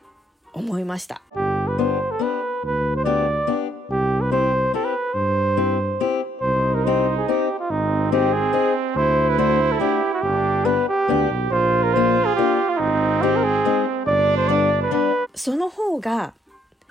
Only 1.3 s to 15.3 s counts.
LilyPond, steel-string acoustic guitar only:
\new Staff \with { instrumentName = "Steel-string acoustic guitar" } { \time 3/4 \key c \major \tempo 4 = 142 r4 <b d' g'>8 r8 <b d' g'>8 r8 | r4 <b d' g'>8 r8 <b d' g'>8 r8 | r4 <c' e' g'>8 r8 <c' e' g'>8 r8 | r4 <c' e' g'>8 r8 <c' e' g'>8 r8 |
\key c \minor r4 <c' ees' g'>8 r8 <c' ees' g'>8 r8 | r4 <c' ees' aes'>8 r8 <c' ees' aes'>8 r8 | r4 <a d' fis'>8 r8 <a d' fis'>8 r8 | r4 <b d' g'>8 r8 <b d' g'>8 r8 |
r4 <bes d' f'>8 r8 <bes d' f'>8 r8 | r4 <aes c' ees'>8 r8 <aes c' ees'>8 r8 | r4 <g b d'>8 r8 <g b d'>8 r8 | }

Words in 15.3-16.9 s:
その方が